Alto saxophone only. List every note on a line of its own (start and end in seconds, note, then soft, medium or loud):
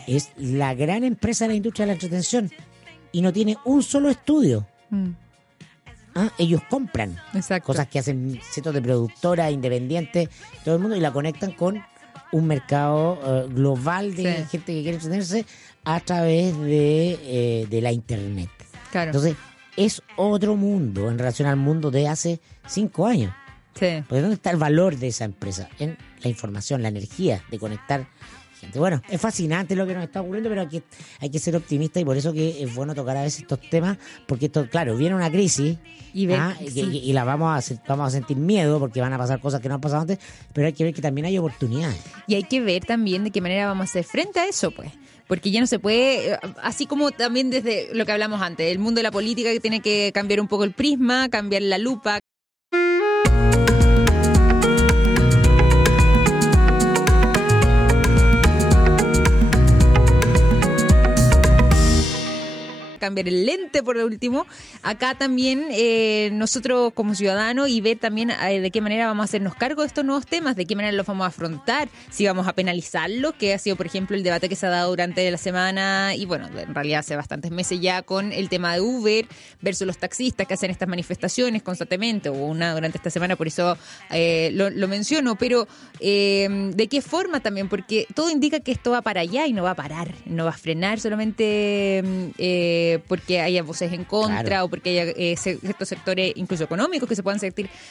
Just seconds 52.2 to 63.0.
52.73 53.01 F4 medium
53.00 53.56 G#4 loud
53.54 54.10 A#4 loud
54.09 54.37 G#4 loud
54.36 54.63 F#4 loud
54.63 55.47 A#4 loud
55.45 56.29 B4 loud
56.27 56.56 G#4 loud
56.54 57.08 F#4 loud
57.09 57.34 F#4 loud
57.36 57.92 G#4 loud
57.91 58.47 A#4 loud
58.46 58.74 G#4 loud
58.73 59.01 F#4 medium
59.00 59.54 A#4 medium
59.82 60.65 B4 medium
60.63 60.92 C#5 medium
60.91 61.72 D#5 loud
61.72 61.97 D#5 medium